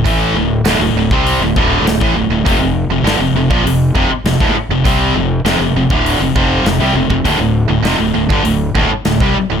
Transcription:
<<
  \new Staff \with { instrumentName = "Distorted electric guitar" } { \clef bass \time 4/4 \key d \minor \tempo 4 = 100 <a, e a>8 <d, a,>8 <d, a,>16 <d, a,>16 <d, a,>16 <c g c'>8 <d, a,>16 <d, a, d>8 <d, a,>16 <a, e>16 <d, a,>16 <d, a,>16 | <f, c>16 <f, c>8 <f, c>16 <g, d>16 <f, c>16 <f, c>16 <bes, f>16 <f, c>8 <f, c>16 r16 <f, c>16 <d, a,>16 r16 <f, c>16 | <c g c'>8 <f, c>8 <f, c>16 <f, c>16 <f, c>16 <d, a, d>8 <f, c>16 <f, c f>8 <f, c>16 <c g>16 <f, c>16 <f, c>16 | <d, a,>16 <d, a,>8 <d, a,>16 <f, c>16 <d, a,>16 <d, a,>16 <g, d>16 <d, a,>8 <d, a,>16 r16 <d, a,>16 <c g>16 r16 <d, a,>16 | }
  \new Staff \with { instrumentName = "Distorted electric guitar" } { \clef bass \time 4/4 \key d \minor <a, e a>8 <d, a,>8 <d, a,>16 <d, a,>16 <d, a,>16 <c g c'>8 <d, a,>16 <d, a, d>8 <d, a,>16 <a, e>16 <d, a,>16 <d, a,>16 | <f, c>16 <f, c>8 <f, c>16 <g, d>16 <f, c>16 <f, c>16 <bes, f>16 <f, c>8 <f, c>16 r16 <f, c>16 <d, a,>16 r16 <f, c>16 | <c g c'>8 <f, c>8 <f, c>16 <f, c>16 <f, c>16 <d, a, d>8 <f, c>16 <f, c f>8 <f, c>16 <c g>16 <f, c>16 <f, c>16 | <d, a,>16 <d, a,>8 <d, a,>16 <f, c>16 <d, a,>16 <d, a,>16 <g, d>16 <d, a,>8 <d, a,>16 r16 <d, a,>16 <c g>16 r16 <d, a,>16 | }
  \new Staff \with { instrumentName = "Fingered electric bass" } { \clef bass \time 4/4 \key d \minor a,,8 d,,8 d,,16 d,,16 d,,16 c,8 d,,16 d,,8 d,,16 a,,16 d,,16 d,,16 | f,,16 f,,8 f,,16 g,,16 f,,16 f,,16 bes,,16 f,,8 f,,16 r16 f,,16 d,,16 r16 f,,16 | c,8 f,,8 f,,16 f,,16 f,,16 d,,8 f,,16 f,,8 f,,16 c,16 f,,16 f,,16 | d,,16 d,,8 d,,16 f,,16 d,,16 d,,16 g,,16 d,,8 d,,16 r16 d,,16 c,16 r16 d,,16 | }
  \new DrumStaff \with { instrumentName = "Drums" } \drummode { \time 4/4 <hho bd>4 <hho sn>8. bd16 hho8 bd8 <hho sn>16 bd8. | <hho bd>4 <hho sn>8. bd16 hho8 bd8 <hho sn>16 bd8. | <hho bd>4 <hho sn>8. bd16 hho8 bd8 <hho sn>8 tommh16 bd16 | <hho bd>4 <hho sn>8. bd16 hho8 bd8 <hho sn>16 bd8. | }
>>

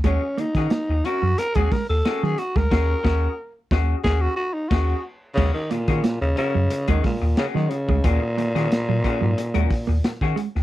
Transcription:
<<
  \new Staff \with { instrumentName = "Clean electric guitar" } { \time 4/4 \key ees \minor \tempo 4 = 90 <des' ges' aes'>16 r8 <des' ges' aes'>16 r8 <des' ges' bes'>16 r8 <des' ges' aes'>16 r8 <des' ges' aes'>8 r8 | <des' ges' aes'>8 <des' ges' aes'>8 r8 <des' ges' aes'>8 <des' ges' aes'>8 r8 <des' ges' aes'>8 r8 | <des' ges' aes'>16 r8 <des' ges' aes'>16 r8 <des' ges' bes'>16 r8 <des' ges' aes'>16 r8 <des' ges' aes'>8 r8 | <des' ges' aes'>16 r8 <des' ges' aes'>16 r8 <des' ges' aes'>16 r8 <des' ges' bes'>16 r8. <des' ges' aes'>16 r8 | }
  \new Staff \with { instrumentName = "Tenor saxophone" } { \time 4/4 \key ees \minor des'8 ees'4 ges'8 bes'16 aes'16 bes'16 a'8 aes'16 ges'16 bes'16~ | bes'4~ bes'16 r8. aes'16 ges'16 ges'16 ees'16 ges'8 r8 | des16 ees16 bes,8. des16 des8. ees16 bes,8 des16 ees16 des8 | bes,2.~ bes,8 r8 | }
  \new Staff \with { instrumentName = "Clean electric guitar" } { \clef bass \time 4/4 \key ees \minor aes16 r16 bes16 r16 bes16 r8 ges16 r16 aes16 aes16 r8 ges16 r16 aes16 | r1 | aes16 r16 bes16 r16 bes16 r8 ges16 r16 aes16 aes16 r8 ges16 r16 aes16 | r8 bes16 bes16 r16 ges16 r16 ges16 r16 aes16 r16 bes16 r8 aes16 r16 | }
  \new Staff \with { instrumentName = "Analog synth bass" } { \clef bass \time 4/4 \key ees \minor ees,16 r16 ees16 ees16 r16 ees,16 r16 ges,16 r16 ees,16 r16 ees,16 r16 ees16 r16 d,16 | ees,8 ees,8 r8 ees,8 ees,8 r8 ees,8 r8 | ees,16 r16 ees16 ees16 r16 ees,16 r16 ges,16 r16 ees,16 r16 ees,16 r16 ees16 r16 d,16 | ees,16 r16 ees16 ees16 r16 bes,16 r16 aes,16 r16 ees,16 r16 ees,16 r16 ees16 r16 d,16 | }
  \new DrumStaff \with { instrumentName = "Drums" } \drummode { \time 4/4 <hh bd>8 hh16 <hh bd sn>16 <hh sn>8 hh8 hh16 <hh bd>16 <hho bd sn>8 <hh sn>16 sn16 hh16 <bd sn>16 | <cymc bd sn>8 <bd sn>8 r8 <bd sn>8 <bd sn>4 <cymc bd sn>4 | <cymc bd>8 hh16 <hh bd sn>16 <hh sn>8 hh8 hh16 <hh bd>16 <hho bd sn>8 <hh sn>16 sn16 hh16 bd16 | <hh bd>8 hh16 <hh sn>16 <hh sn>8 <hh bd>8 hh16 hh16 <hho bd sn>8 <hh sn>16 <bd sn>16 hh16 sn16 | }
>>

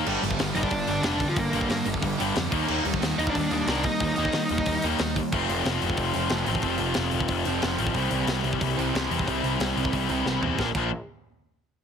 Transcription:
<<
  \new Staff \with { instrumentName = "Lead electric guitar" } { \time 4/4 \key f \mixolydian \tempo 4 = 182 r4. <ees' ees''>16 <d' d''>4~ <d' d''>16 <d' d''>8. <f f'>16 | <bes bes'>4. r2 r8 | r4. <ees' ees''>16 <d' d''>4~ <d' d''>16 <d' d''>8 <ees' ees''>8~ | <ees' ees''>2~ <ees' ees''>8 r4. |
r1 | r1 | r1 | r1 |
r1 | }
  \new Staff \with { instrumentName = "Distorted electric guitar" } { \clef bass \time 4/4 \key f \mixolydian <g, d g>8 <g, d>8 <g, d>8 <g, d g>8 <g, d>8 <g, d>8 <g, d g>8 <g, d>8 | <g, d>8 <g, d g>8 <g, d>8 <g, d>8 <g, d>8 <g, d g>8 <g, d>8 <ees g bes>8 | <ees g bes>8 <ees g>8 <ees g>8 <ees g bes>8 <ees g>8 <ees g>8 <ees g bes>8 <ees g>8 | <ees g>8 <ees g bes>8 <ees g>8 <ees g>8 <ees g>8 <ees g bes>8 <ees g>8 <ees g>8 |
<f a c' f'>2.~ <f a c' f'>8 <f a c' f'>8 | <f a c' f'>2.~ <f a c' f'>8 <f a c' f'>8 | <c e g c' e'>2.~ <c e g c' e'>8 <c e g c' e'>8 | <c e g c' e'>2.~ <c e g c' e'>8 <c e g c' e'>8 |
<bes, f bes d'>8 <bes, f bes d'>8 r2. | }
  \new Staff \with { instrumentName = "Distorted electric guitar" } { \clef bass \time 4/4 \key f \mixolydian <g, d g>2~ <g, d g>8 <g, d g>8 <g, d g>4 | <g, d g>2~ <g, d g>8 <g, d g>8 <g, d g>8 <ees bes ees'>8~ | <ees bes ees'>2 <ees bes ees'>8 <ees bes ees'>4 <ees bes ees'>8~ | <ees bes ees'>2 <ees bes ees'>8 <ees bes ees'>4 r8 |
r1 | r1 | r1 | r1 |
r1 | }
  \new Staff \with { instrumentName = "Distorted electric guitar" } { \clef bass \time 4/4 \key f \mixolydian <g, d g>8 <g, d>8 <g, d>8 <g, d g>8 <g, d>8 <g, d>8 <g, d g>8 <g, d>8 | <g, d>8 <g, d g>8 <g, d>8 <g, d>8 <g, d>8 <g, d g>8 <g, d>8 <ees bes ees'>8 | <ees bes ees'>8 <ees bes>8 <ees bes>8 <ees bes ees'>8 <ees bes>8 <ees bes>8 <ees bes ees'>8 <ees bes>8 | <ees bes>8 <ees bes ees'>8 <ees bes>8 <ees bes>8 <ees bes>8 <ees bes ees'>8 <ees bes>8 <ees bes>8 |
<f, c f>2~ <f, c f>8 <f, c f>8 <f, c f>4 | <f, c f>2~ <f, c f>8 <f, c f>8 <f, c f>4 | <c g c'>2~ <c g c'>8 <c g c'>8 <c g c'>4 | <c g c'>2~ <c g c'>8 <c g c'>8 <c g c'>4 |
<bes, f bes>8 <bes, f bes>8 r2. | }
  \new Staff \with { instrumentName = "Picked electric bass" } { \clef bass \time 4/4 \key f \mixolydian g,,8 g,,8 g,,8 g,,8 g,,8 g,,8 f,,4 | g,,8 g,,8 g,8 g,,8 g,,8 g,,8 f,8 ees,8 | ees,8 ees,8 ees,8 ees,8 ees,8 ees,8 c,4 | ees,8 ees,8 ees8 ees,8 ees,8 ees,8 ees,4 |
f,,8 f,,8 f,,8 f,,8 f,,8 f,,8 f,,8 a,,8 | f,,8 f,,8 f,,8 f,,8 f,,8 f,,8 f,,8 a,,8 | c,8 c,8 c,8 c,8 c,8 c,8 c,8 e,8 | c,8 c,8 c,8 c,8 c,8 c,8 c,8 e,8 |
bes,,8 bes,,8 r2. | }
  \new DrumStaff \with { instrumentName = "Drums" } \drummode { \time 4/4 cymc8 hho16 bd16 <hho sn>8 hho16 bd16 <hho bd>8 hho8 <hho sn>8 <hho bd>8 | <hho bd>8 hho16 bd16 <hho sn>8 hho16 bd16 <hho bd>8 hho8 <hho sn>8 <hho bd>8 | cymc8 hho16 bd16 <hho sn>8 hho16 bd16 <hho bd>8 hho8 <hho sn>8 <hho bd>8 | <hho bd>8 hho16 bd16 <hho sn>8 hho16 bd16 <hho bd>8 hho8 <hho sn>8 <hho bd>8 |
<cymc bd>8 hho8 <hho sn>8 hho16 bd16 <hho bd>8 hho8 <hho sn>8 hho16 bd16 | <hho bd>8 hho8 <hho sn>8 hho16 bd16 <hho bd>8 hho8 <hho sn>8 hho16 bd16 | <hho bd>8 hho8 <hho sn>8 hho16 bd16 <hho bd>8 hho8 <hho sn>8 hho16 bd16 | <hho bd>8 hho8 <hho sn>8 hho16 bd16 <hho bd>8 hho8 sn8 tomfh8 |
<bd sn>8 <cymc bd>8 r4 r4 r4 | }
>>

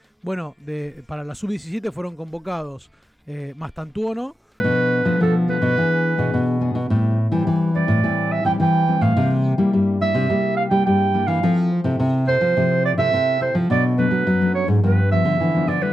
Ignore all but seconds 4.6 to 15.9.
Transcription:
<<
  \new Staff \with { instrumentName = "Clarinet" } { \time 4/4 \key a \minor \tempo 4 = 106 b'4 a'8 b'2 r8 | r4. d''4 e''16 g''16 g''8. f''16~ | f''16 r4 r16 e''4 f''16 g''16 g''8. f''16~ | f''16 r4 r16 c''4 d''16 e''8. c''8 |
d''8 b'4 cis''8 b'8 e''4 d''16 b'16 | }
  \new Staff \with { instrumentName = "Nylon-string guitar" } { \time 4/4 \key a \minor << { <f a d'>8. <f a d'>8. <f a d'>8 <b d' gis'>8. <b d' gis'>8. <b d' gis'>16 r16 | <g c' e'>8 r16 <g c' e'>8. <g c' e'>8 <g c' e'>8. <g c' e'>8. <g c' e'>8 | <g bes e'>8. <g bes e'>8. <g bes e'>8 <g bes e'>8. <g bes e'>8. <g bes e'>8 | <c' e' a'>8 r16 <c' e' a'>8. <c' e' a'>16 r16 <c' e' a'>8. <c' e' a'>8. <c' e' a'>8 |
<fis a d'>8 <fis a d'>8 r16 <fis a d'>8. <f b d'>16 r16 <f b d'>8. <f b d'>8 <g a e'>16 | } \\ { b,4 b,4 e4 b,4 | a,4 e4 a,4 e4 | c4 g,4 c4 g,4 | f4 c4 f4 c4 |
b,4 fis,4 g,4 d4 | } >> }
  \new Staff \with { instrumentName = "Nylon-string guitar" } { \clef bass \time 4/4 \key a \minor b,8. f16 f8. b,16 e8. b,16 b,8. b,16 | a,8. e16 e8. a,16 e8. e16 e8. a,16 | c8. g16 g8. c16 g8. g16 g8. e16 | f8. c16 c8. f16 c8. c16 c8. f16 |
b,8. fis16 fis8. gis,16 g,8. d16 e8 d8 | }
>>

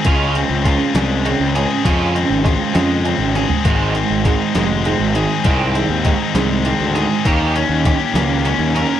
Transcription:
<<
  \new Staff \with { instrumentName = "Distorted electric guitar" } { \time 6/8 \key aes \major \tempo 4. = 67 des8 c'8 f'8 aes8 c'8 aes'8 | des8 c'8 f'8 aes8 c'8 aes'8 | aes,8 c'8 ees'8 aes8 c'8 aes'8 | aes,8 c'8 ees'8 aes8 c'8 aes'8 |
ees8 des'8 g'8 bes8 des'8 bes'8 | }
  \new Staff \with { instrumentName = "Overdriven electric guitar" } { \clef bass \time 6/8 \key aes \major <aes des' f'>8 <aes des'>8 <aes des'>8 <aes des'>8 <aes des'>8 <aes des'>8 | <aes des' f'>8 <aes des'>8 <aes des'>8 <aes des'>8 <aes des'>8 <aes des'>8 | <ees aes c'>8 <ees aes>8 <ees aes>8 <ees aes>8 <ees aes>8 <ees aes>8 | <ees aes c'>8 <ees aes>8 <ees aes>8 <ees aes>8 <ees aes>8 <ees aes>8 |
<bes des' g'>8 <bes des'>8 <bes des'>8 <bes des'>8 <bes des'>8 <bes des'>8 | }
  \new Staff \with { instrumentName = "Picked electric bass" } { \clef bass \time 6/8 \key aes \major des,8. des,8 r16 c,8. des,8 r16 | f,8. aes,,8 r16 f,8. aes,,8 r16 | aes,,8. aes,,8 r16 f,,8. aes,,8 r16 | c,8. ees,8 r16 c,8. d,8 r16 |
ees,8. ees,8 r16 des,8. ees,8 r16 | }
  \new DrumStaff \with { instrumentName = "Drums" } \drummode { \time 6/8 <hh bd>8 hh8 <hh bd>8 <hh sn>8 hh8 hh8 | <hh bd>8 hh8 <hh bd>8 <hh sn>8 hh8 <hh tommh>16 tomfh16 | <hh bd>8 hh8 <hh bd>8 <hh sn>8 hh8 hh8 | <hh bd>8 hh8 <hh bd>8 <hh sn>8 hh8 hh8 |
<hh bd>8 hh8 <hh bd>8 <hh sn>8 hh8 hh8 | }
>>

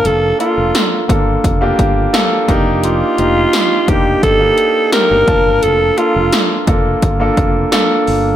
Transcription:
<<
  \new Staff \with { instrumentName = "Alto saxophone" } { \time 4/4 \key bes \major \tempo 4 = 86 a'8 f'4 r2 r8 | f'4. g'8 a'4 bes'4 | a'8 f'4 r2 r8 | }
  \new Staff \with { instrumentName = "Grand piano" } { \time 4/4 \key bes \major <bes d' f' a''>16 r16 <bes d' f' a'>8. r16 <bes d' f' a'>8. <bes d' f' g'>8. <bes d' f' a'>8 <bes d' ees' g'>8~ | <bes d' ees' g'>16 r16 <bes d' ees' g'>8. r16 <bes d' ees' g'>8. <bes d' ees' g'>8. <bes d' ees' g'>8 <bes d' f' a''>8~ | <bes d' f' a''>16 r16 <bes d' f' a'>8. r16 <bes d' f' a'>8. <bes d' f' a'>8. <bes d' f' a'>8. r16 | }
  \new Staff \with { instrumentName = "Fretless electric bass" } { \clef bass \time 4/4 \key bes \major f,,8 r16 f,,16 r8 g,,8 f,,8 g,,8 r8 f,,8~ | f,,8 f,,8 r8 f,,8 g,,8 r8. g,,16 f,,16 g,,16 | f,,8 r16 f,,16 r8 f,,8 g,,8 f,,8 r8 g,,8 | }
  \new DrumStaff \with { instrumentName = "Drums" } \drummode { \time 4/4 hh8 hh8 <hh sn tamb>8 <hh bd>8 <hh bd>8 <hh bd>8 <hh sn tamb>8 <hh bd>8 | hh8 hh8 <hh sn tamb>8 <hh bd>8 <hh bd>8 hh8 <hh sn tamb>8 <hh bd>8 | hh8 hh8 <hh sn tamb>8 <hh bd>8 <hh bd>8 <hh bd>8 <hh sn tamb>8 hho8 | }
>>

